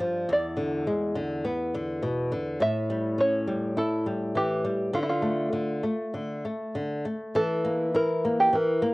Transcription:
Already playing: G2 D5
0.00 F3
0.29 E2 D5
0.57 D3
0.87 G#3
1.15 D3
1.45 B3
1.75 D3
2.03 B2
2.32 D3
2.60 A2 E5
2.90 G3
3.18 C#4 C#5
3.47 G3
3.77 E4 A4
4.06 G3
4.35 E3 G4
4.64 G3
4.93 D3 F4
5.03 E4
5.09 F4
5.22 A3
5.52 D3
5.83 A3
6.14 D3
6.45 A3
6.75 D3
7.05 A3
7.35 E3 A4
7.65 A#3
7.95 E4 A#4
8.25 A#3
8.40 G4
8.53 E3 A#4
8.82 A#3

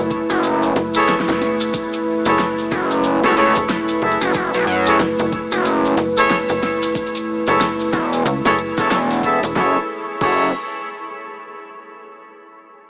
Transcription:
Already playing: F#1 A3 E4 B4
0.11 kick, closed hi-hat
0.30 F#1, maracas
0.43 closed hi-hat, maracas
0.63 maracas
0.76 F#1, snare, closed hi-hat
0.94 E4 G#4 A4 C#5, maracas
1.07 snare, closed hi-hat, maracas
1.20 snare
1.28 F#1, snare, closed hi-hat, maracas
1.41 snare, closed hi-hat
1.60 maracas
1.73 kick, closed hi-hat, maracas
1.93 closed hi-hat, maracas
2.25 F#1 E4 G#4 A4 C#5, closed hi-hat, maracas
2.38 snare, closed hi-hat, maracas
2.58 maracas
2.72 F#1, kick, snare, closed hi-hat
2.91 maracas
3.04 closed hi-hat, maracas
3.23 F#1 E4 G#4 A4 C#5, snare, maracas
3.26 snare
3.27 snare
3.29 snare
3.31 snare
3.33 snare
3.35 C#2 E4 G#4 A4 C#5, snare, closed hi-hat
3.55 E1, kick, maracas
3.69 snare, closed hi-hat, maracas
3.88 closed hi-hat, maracas
4.02 F#1 E4 G#4 A4 E5, kick
4.12 closed hi-hat
4.21 F#1, maracas
4.34 F#1, kick, closed hi-hat, maracas
4.54 B1, closed hi-hat, maracas
4.67 F#2
4.86 E4 G#4 A4 C#5, closed hi-hat, maracas
4.99 F#1, snare, closed hi-hat, maracas
5.19 F#1, maracas
5.32 kick, closed hi-hat
5.52 F#1, maracas
5.65 closed hi-hat, maracas
5.85 maracas
5.97 F#1, snare, closed hi-hat
6.17 E4 G#4 A4 C#5, maracas
6.29 snare, closed hi-hat, maracas
6.49 F#1, maracas
6.63 snare, closed hi-hat
6.82 maracas
6.95 kick, closed hi-hat, maracas
7.07 closed hi-hat
7.15 closed hi-hat, maracas
7.17 closed hi-hat
7.47 F#1 E4 G#4 A4 C#5, closed hi-hat, maracas
7.60 snare, closed hi-hat, maracas
7.80 maracas
7.93 E1, kick, snare, closed hi-hat
8.13 maracas
8.25 C#2, closed hi-hat, maracas
8.45 F#1 E4 G#4 A4 C#5, snare, maracas
8.59 closed hi-hat
8.77 E1 E4 G#4 A4 C#5, kick, closed hi-hat, maracas
8.90 snare, closed hi-hat, maracas
9.11 closed hi-hat, maracas
9.23 E4 G#4 A4 E5, kick, closed hi-hat
9.43 E1, maracas
9.56 F#1 E4 G#4 A4 C#5, kick, snare
10.21 F#1 E4 G#4 A4 C#5, kick, crash

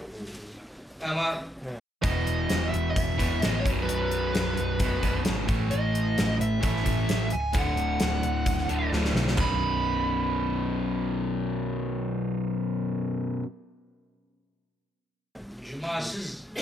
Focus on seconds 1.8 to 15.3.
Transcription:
2.02 E1 E2 B2 E3 D#5, kick, closed hi-hat
2.27 closed hi-hat
2.50 E1, snare, closed hi-hat
2.69 E5
2.74 E1, closed hi-hat
2.91 E5
2.96 E1, kick, closed hi-hat
3.18 E1 E2 B2 E3, kick, closed hi-hat
3.42 A1 E2 B2 E3 D#5, snare, closed hi-hat
3.60 C#5
3.65 B0 B1 F#2 B2, kick, closed hi-hat
3.83 B4
3.89 B0, closed hi-hat
4.11 closed hi-hat
4.35 B0, snare, closed hi-hat
4.57 B0, closed hi-hat
4.80 B0 B1 F#2 B2, kick, closed hi-hat
5.02 B0 B1 F#2 B2, kick, closed hi-hat
5.25 G#1, snare, closed hi-hat
5.47 A1 A2 E3 A3, kick, closed hi-hat
5.71 A1 D#5, closed hi-hat
5.95 closed hi-hat
6.18 A1, snare, closed hi-hat
6.41 A1 E5, closed hi-hat
6.61 A1 A2 E3 A3, kick, closed hi-hat
6.65 E5
6.76 snare
6.84 A1 A2 E3 A3, kick, closed hi-hat
7.09 A1, snare, closed hi-hat
7.30 C#1 G#5, closed hi-hat
7.53 D1 D2 A2 D3, kick, closed hi-hat
7.59 F#5
7.77 closed hi-hat
8.00 D1, snare, closed hi-hat
8.23 D1, closed hi-hat
8.46 D1, kick, closed hi-hat
8.58 snare
8.69 D1 D2 A2 D3, closed hi-hat
8.91 D1 D2 A2 D3, snare
9.05 snare
9.14 B1, snare
9.28 snare
9.36 B0 B1 F#2 B2, kick, floor tom, splash
9.40 B5

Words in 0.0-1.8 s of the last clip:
Ama